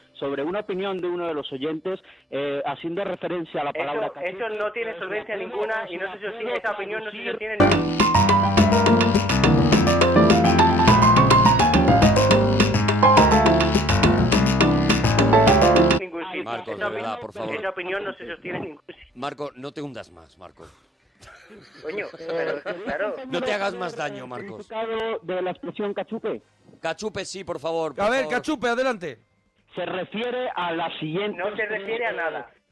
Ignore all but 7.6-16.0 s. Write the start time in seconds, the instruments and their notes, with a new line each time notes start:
7.70 grand piano E3 B3 D4, high bongo, high conga, high timbale, long guiro
7.86 high conga
8.00 grand piano C6, high bongo, high conga, high timbale, short guiro
8.14 grand piano G2 A#5, high conga, short guiro
8.29 grand piano B5, high bongo, high conga, high timbale, long guiro
8.43 grand piano G5, high conga
8.57 grand piano G2 E5, high bongo, low bongo, high conga, high timbale, low timbale, short guiro
8.71 grand piano A#4, high conga, short guiro
8.86 grand piano F3 A3 A#3, high bongo, high conga, high timbale, long guiro
9.00 high conga, high timbale
9.14 high bongo, high conga, short guiro
9.29 grand piano C2, high bongo, high conga, high timbale, short guiro
9.43 grand piano D3 E3 A#3, high bongo, high conga, low conga, high timbale, long guiro
9.58 grand piano E2, high bongo, high conga
9.72 grand piano F2, high bongo, low bongo, high conga, high timbale, low timbale, short guiro
9.86 grand piano D5, high bongo, high conga, short guiro
10.01 grand piano C5, high bongo, high conga, high timbale
10.15 grand piano E3 G3 A3 D5, high conga
10.30 grand piano F5, high bongo, high conga, high timbale, short guiro
10.44 grand piano F2 G5, high conga, short guiro
10.59 grand piano A5, high bongo, high conga, high timbale, long guiro
10.70 grand piano G5, high conga
10.79 grand piano A5
10.87 grand piano A#1 B5, high bongo, low bongo, high conga, high timbale, low timbale, short guiro
11.02 grand piano C6, high conga, short guiro
11.16 grand piano C#3 G#3 C4 C#6, high bongo, high conga, high timbale, long guiro
11.30 grand piano C6, high bongo, high conga, high timbale
11.45 grand piano A#5, high conga, short guiro
11.59 grand piano D#2 G#5, high bongo, high conga, high timbale, short guiro
11.73 grand piano F3 G3 C#4 G5, low bongo, high conga, low conga, high timbale, long guiro
11.88 grand piano A1 F5, low bongo, high conga
12.02 grand piano G#1 D#5, low bongo, high conga, high timbale, short guiro
12.16 grand piano C5, low bongo, short guiro
12.30 grand piano G3 A#3 C4, high bongo, high conga, high timbale, long guiro
12.46 high conga
12.60 high bongo, high conga, high timbale, short guiro
12.74 grand piano G#2, high conga, short guiro
12.88 high bongo, high conga, high timbale, long guiro
13.03 grand piano C5 G5 G#5 C6, high conga
13.17 grand piano D2 A#4 D#5 G5 A#5, high bongo, low bongo, high conga, high timbale, short guiro
13.31 grand piano A4 E5 F5 A5, high conga, short guiro
13.45 grand piano F3 C4 E4, high bongo, high conga, high timbale, long guiro
13.60 high conga, high timbale
13.75 high bongo, high conga, short guiro
13.89 grand piano G1, high bongo, high conga, high timbale, short guiro
14.02 grand piano A3 B3 F4, high bongo, high conga, low conga, high timbale
14.18 grand piano B1, high bongo, high conga, low conga
14.32 grand piano C2, high bongo, low bongo, high conga, high timbale, short guiro
14.46 high bongo, high conga, short guiro
14.60 grand piano E3 B3 D4, high bongo, high conga, high timbale, long guiro
14.75 high conga
14.89 high bongo, high conga, high timbale, short guiro
15.04 grand piano A1, high conga, short guiro
15.18 grand piano G3 A#3 C#4, high bongo, high conga, high timbale
15.33 grand piano A4 C#5 E5 A5, high conga
15.47 grand piano D2 G4 C#5 E5 G5, high bongo, low bongo, high conga, high timbale, short guiro
15.61 grand piano F4 C5 D5 F5, high conga, short guiro
15.75 grand piano F3 C4 E4, high bongo, high conga, high timbale, long guiro
15.90 high bongo, high conga, high timbale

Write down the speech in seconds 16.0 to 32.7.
ningún sitio. Marcos, esa, de verdad, opinión, por favor. esa opinión no se sostiene en ningún sitio. Marco, no te hundas más, Marco. Coño, pero claro. No te hagas más daño, Marcos. de la expresión cachupe Cachupe, sí, por favor. por A ver, favor. Cachupe, adelante. se refiere a la siguiente No se refiere a nada.